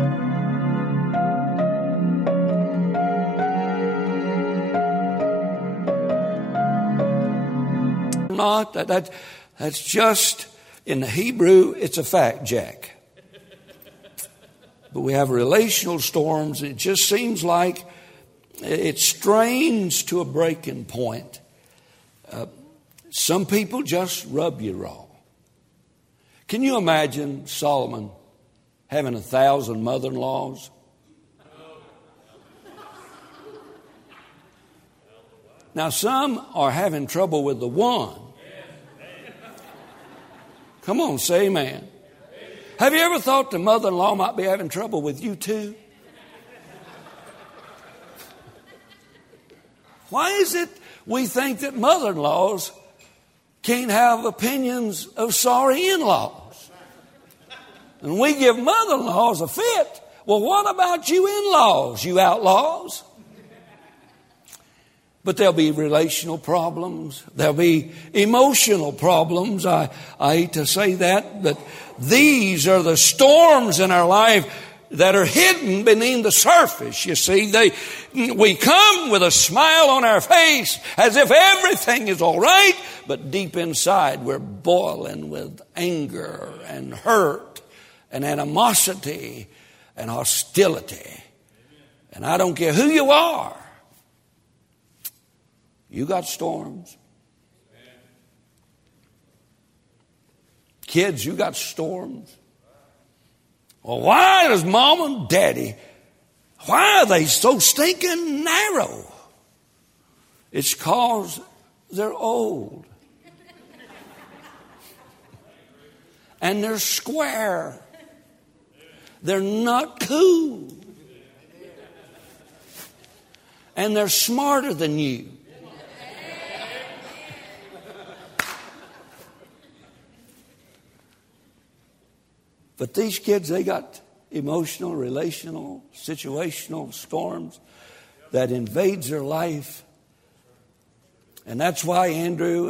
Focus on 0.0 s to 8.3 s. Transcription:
0.00 0.87 C#3 medium
0.00 4.48 F3 medium
0.00 0.87 G#3 medium
0.00 0.87 B3 medium
0.00 0.89 C#4 medium
0.91 4.48 F#3 medium
0.91 4.48 C#4 medium
0.91 4.48 G#4 medium
0.91 4.48 A#4 medium
1.14 1.56 F5 medium
1.58 2.22 D#5 medium
2.27 2.48 C#5 medium
2.49 2.70 D#5 medium
2.94 3.37 F5 medium
3.39 4.03 F#5 medium
4.52 8.09 C#3 medium
4.52 8.30 F3 medium
4.52 8.09 G#3 medium
4.52 8.09 B3 medium
4.52 6.30 D#4 medium
4.74 5.17 F5 medium
5.20 5.83 D#5 medium
5.87 6.09 C#5 medium
6.09 6.31 D#5 medium
6.32 8.11 C#4 medium
6.55 6.97 F5 medium
6.99 7.21 C#5 medium
8.13 8.30 F#3 medium
8.13 8.30 C#4 medium
8.13 8.30 G#4 medium
8.13 8.30 A#4 medium
8.13 closed hi-hat medium

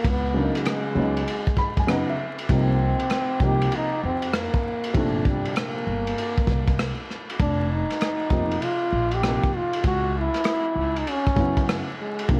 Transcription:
0.00 0.11 A#3 medium
0.04 0.47 C#2 medium
0.04 kick loud
0.04 ride medium
0.10 0.40 B3 medium
0.34 0.93 C#3 medium
0.34 0.95 F#3 medium
0.34 0.96 B3 medium
0.34 0.45 D4 medium
0.38 0.61 A#3 medium
0.44 0.98 D#4 medium
0.55 cross-stick soft
0.55 ride medium
0.59 2.21 G#3 medium
0.65 cross-stick loud
0.65 hi-hat pedal soft
0.65 ride medium
0.95 1.22 C#2 medium
0.95 1.20 C#3 medium
0.95 1.21 F#3 medium
0.95 1.21 B3 medium
0.99 1.22 D#4 medium
1.17 ride soft
1.27 ride medium
1.47 kick medium
1.57 1.77 B5 medium
1.57 kick medium
1.77 2.03 F#2 medium
1.77 1.88 G#5 medium
1.77 kick medium
1.77 ride medium
1.87 2.12 C#3 medium
1.87 2.13 F#3 medium
1.87 2.13 B3 medium
1.87 2.14 D#4 medium
1.87 2.07 F#5 medium
1.87 cross-stick loud
1.87 hi-hat pedal medium
1.87 ride medium
2.10 2.47 E5 medium
2.38 ride medium
2.49 2.92 C2 loud
2.49 2.96 C3 medium
2.49 2.97 F3 medium
2.49 2.98 A#3 medium
2.49 3.45 C4 medium
2.49 kick loud
2.49 ride medium
2.54 2.98 D#4 medium
3.00 ride soft
3.10 cross-stick medium
3.10 hi-hat pedal medium
3.10 ride medium
3.40 3.66 C2 medium
3.40 3.88 C3 medium
3.40 3.88 F3 soft
3.40 3.89 A#3 medium
3.40 3.77 G4 loud
3.40 kick medium
3.44 3.89 D#4 medium
3.61 ride medium
3.72 4.04 D#4 loud
3.72 ride medium
4.04 4.46 F2 medium
4.04 4.35 C4 medium
4.22 ride medium
4.33 4.95 A#3 medium
4.33 cross-stick loud
4.33 hi-hat pedal medium
4.33 ride medium
4.54 kick medium
4.84 ride medium
4.93 5.37 G1 medium
4.93 5.82 A#2 medium
4.93 5.81 C3 medium
4.93 5.82 F3 medium
4.93 5.28 A3 medium
4.93 5.83 D4 medium
4.93 kick loud
4.93 ride medium
5.25 5.56 G3 medium
5.25 kick medium
5.45 ride medium
5.56 7.05 A#3 medium
5.56 cross-stick loud
5.56 hi-hat pedal medium
5.56 ride medium
5.87 6.12 G1 medium
6.07 ride medium
6.18 ride medium
6.37 kick medium
6.47 6.90 C2 medium
6.47 kick medium
6.67 kick medium
6.67 ride soft
6.79 cross-stick loud
6.79 hi-hat pedal medium
6.79 ride medium
7.10 cross-stick soft
7.30 ride medium
7.40 7.82 F1 loud
7.40 7.74 D4 loud
7.40 kick loud
7.40 ride medium
7.72 8.66 D#4 medium
7.90 cross-stick soft
7.90 ride medium
8.01 cross-stick loud
8.01 hi-hat pedal medium
8.01 ride medium
8.30 8.56 F1 medium
8.30 8.55 C3 medium
8.30 8.55 F3 medium
8.30 8.56 A#3 medium
8.30 8.57 D#4 medium
8.30 kick medium
8.52 ride soft
8.62 9.17 F4 loud
8.62 ride medium
8.93 9.35 A#1 medium
9.11 9.58 G4 loud
9.11 ride soft
9.22 9.47 C3 medium
9.22 9.47 F3 medium
9.22 9.48 A#3 medium
9.22 cross-stick loud
9.22 hi-hat pedal medium
9.22 ride medium
9.26 9.49 D#4 medium
9.43 kick medium
9.57 9.86 F4 loud
9.73 ride medium
9.84 10.27 C#2 loud
9.84 10.20 F#4 loud
9.84 kick loud
9.84 ride medium
10.18 10.99 E4 loud
10.34 cross-stick soft
10.34 ride soft
10.44 cross-stick loud
10.44 hi-hat pedal medium
10.44 ride medium
10.75 11.01 C#2 medium
10.96 11.11 D#4 medium
10.96 ride soft
11.07 11.74 C#4 loud
11.07 ride medium
11.27 kick medium
11.36 11.79 F#2 medium
11.36 11.83 C#3 medium
11.36 11.83 F#3 medium
11.36 11.84 B3 medium
11.36 11.85 E4 medium
11.36 kick medium
11.57 kick medium
11.57 ride medium
11.69 cross-stick loud
11.69 hi-hat pedal medium
11.69 ride medium
12.00 12.34 G#3 medium
12.19 ride medium
12.28 12.40 C2 medium
12.28 12.40 C3 medium
12.28 12.40 F3 medium
12.28 12.40 A#3 medium
12.28 12.40 D4 medium
12.28 kick loud
12.28 ride medium
12.32 12.40 A#3 loud

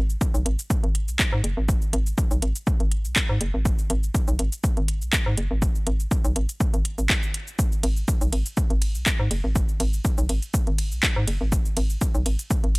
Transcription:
0.00 0.16 G#1 loud
0.10 shaker soft
0.21 kick loud
0.21 shaker medium
0.34 0.43 B1 loud
0.34 shaker soft
0.46 0.56 G#1 loud
0.46 closed hi-hat loud
0.59 closed hi-hat soft
0.59 shaker soft
0.70 kick loud
0.70 shaker medium
0.83 1.09 G#1 medium
0.83 closed hi-hat soft
0.95 closed hi-hat medium
1.08 1.17 B1 medium
1.08 shaker soft
1.19 kick loud
1.19 clap loud
1.19 shaker medium
1.32 1.42 G#2 medium
1.44 1.54 F#1 medium
1.44 closed hi-hat loud
1.57 1.76 G#1 medium
1.69 kick loud
1.69 shaker medium
1.82 shaker soft
1.93 2.13 G#1 loud
1.93 closed hi-hat loud
2.06 shaker soft
2.18 kick loud
2.18 shaker medium
2.31 2.40 B1 loud
2.31 shaker soft
2.42 2.53 G#1 loud
2.42 closed hi-hat loud
2.56 closed hi-hat soft
2.56 shaker soft
2.67 kick loud
2.67 shaker medium
2.80 3.06 G#1 loud
2.80 closed hi-hat soft
2.92 closed hi-hat loud
3.05 3.14 B1 loud
3.05 shaker soft
3.16 kick loud
3.16 clap loud
3.16 shaker medium
3.29 3.38 G#2 medium
3.41 3.51 F#1 medium
3.41 closed hi-hat loud
3.54 3.73 G#1 medium
3.65 kick loud
3.65 shaker medium
3.79 shaker soft
3.90 4.10 G#1 loud
3.90 closed hi-hat loud
4.03 shaker soft
4.15 kick loud
4.15 shaker medium
4.28 4.37 B1 loud
4.28 shaker soft
4.39 4.50 G#1 loud
4.39 closed hi-hat loud
4.52 closed hi-hat soft
4.52 shaker soft
4.64 kick loud
4.64 shaker medium
4.77 5.03 G#1 loud
4.77 closed hi-hat soft
4.88 closed hi-hat loud
5.02 5.11 B1 medium
5.02 shaker soft
5.13 kick loud
5.13 clap loud
5.13 shaker medium
5.26 5.35 G#2 medium
5.37 5.48 F#1 medium
5.37 closed hi-hat loud
5.51 5.70 G#1 medium
5.62 kick loud
5.62 shaker medium
5.75 shaker soft
5.87 6.07 G#1 loud
5.87 closed hi-hat medium
6.00 shaker soft
6.11 kick loud
6.11 shaker medium
6.24 6.34 B1 loud
6.24 shaker soft
6.36 6.46 G#1 loud
6.36 closed hi-hat loud
6.49 closed hi-hat soft
6.49 shaker soft
6.60 kick loud
6.60 shaker medium
6.74 6.83 G#1 loud
6.74 closed hi-hat soft
6.74 shaker soft
6.85 closed hi-hat loud
6.98 7.07 G#1 medium
6.98 shaker soft
7.10 kick loud
7.10 clap loud
7.10 shaker medium
7.23 shaker soft
7.34 closed hi-hat loud
7.47 shaker soft
7.59 kick loud
7.59 shaker medium
7.72 shaker soft
7.83 8.03 G#1 loud
7.83 closed hi-hat loud
7.83 ride medium
7.97 shaker soft
8.08 kick loud
8.08 shaker medium
8.21 8.30 B1 loud
8.21 shaker soft
8.33 8.43 G#1 medium
8.33 closed hi-hat medium
8.33 ride medium
8.46 closed hi-hat soft
8.46 shaker soft
8.57 kick loud
8.57 shaker medium
8.70 8.96 G#1 loud
8.70 closed hi-hat soft
8.82 closed hi-hat medium
8.82 ride medium
8.95 9.04 B1 loud
8.95 shaker soft
9.06 kick loud
9.06 clap loud
9.06 shaker medium
9.19 9.28 G#2 medium
9.31 9.41 F#1 medium
9.31 closed hi-hat loud
9.31 ride medium
9.44 9.63 G#1 medium
9.55 kick loud
9.55 shaker medium
9.69 shaker soft
9.80 10.00 G#1 loud
9.80 closed hi-hat medium
9.80 ride medium
9.93 shaker soft
10.05 kick loud
10.05 shaker medium
10.18 10.27 B1 loud
10.18 shaker soft
10.29 10.40 G#1 loud
10.29 closed hi-hat medium
10.29 ride medium
10.42 closed hi-hat soft
10.42 shaker soft
10.54 kick loud
10.54 shaker medium
10.67 10.93 G#1 medium
10.67 closed hi-hat soft
10.78 closed hi-hat medium
10.78 ride loud
10.92 11.01 B1 loud
10.92 shaker soft
11.03 kick loud
11.03 clap loud
11.03 shaker medium
11.16 11.25 G#2 medium
11.28 11.38 F#1 medium
11.28 closed hi-hat medium
11.28 ride loud
11.41 11.60 G#1 medium
11.52 kick loud
11.52 shaker medium
11.65 shaker soft
11.77 11.97 G#1 loud
11.77 closed hi-hat medium
11.77 ride medium
11.90 shaker soft
12.01 kick loud
12.01 shaker medium
12.14 12.24 B1 loud
12.14 shaker soft
12.26 12.36 G#1 medium
12.26 closed hi-hat medium
12.26 ride medium
12.39 closed hi-hat soft
12.39 shaker soft
12.50 kick loud
12.50 shaker medium
12.64 12.78 G#1 loud
12.64 closed hi-hat soft
12.75 closed hi-hat medium
12.75 ride medium

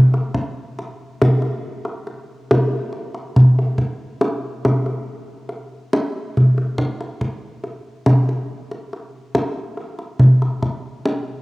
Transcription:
0.14 kendang slap soft
0.34 kendang slap soft
0.34 kendang low medium
0.79 kendang slap soft
1.22 kendang slap soft
1.22 kendang high medium
1.22 kendang low medium
1.42 kendang slap soft
1.85 kendang slap soft
2.07 kendang slap soft
2.51 kendang high medium
2.51 kendang low medium
2.93 kendang slap soft
3.15 kendang slap soft
3.36 kendang slap soft
3.36 kendang low medium
3.59 kendang slap soft
3.78 kendang slap soft
3.78 kendang low medium
4.21 kendang slap soft
4.21 kendang high soft
4.65 kendang slap soft
4.65 kendang high medium
4.65 kendang low soft
4.86 kendang slap soft
5.49 kendang slap soft
5.93 kendang high medium
6.37 kendang slap soft
6.37 kendang low soft
6.58 kendang slap soft
6.78 kendang slap soft
6.78 kendang low medium
7.01 kendang slap soft
7.21 kendang slap soft
7.21 kendang low soft
7.64 kendang slap soft
8.06 kendang slap soft
8.06 kendang high soft
8.06 kendang low soft
8.29 kendang slap soft
8.71 kendang slap soft
8.93 kendang slap soft
9.35 kendang high medium
9.35 kendang low soft
9.77 kendang slap soft
9.99 kendang slap soft
10.20 kendang slap soft
10.20 kendang low medium
10.42 kendang slap soft
10.63 kendang slap soft
10.63 kendang low medium
11.05 kendang slap soft
11.05 kendang high soft

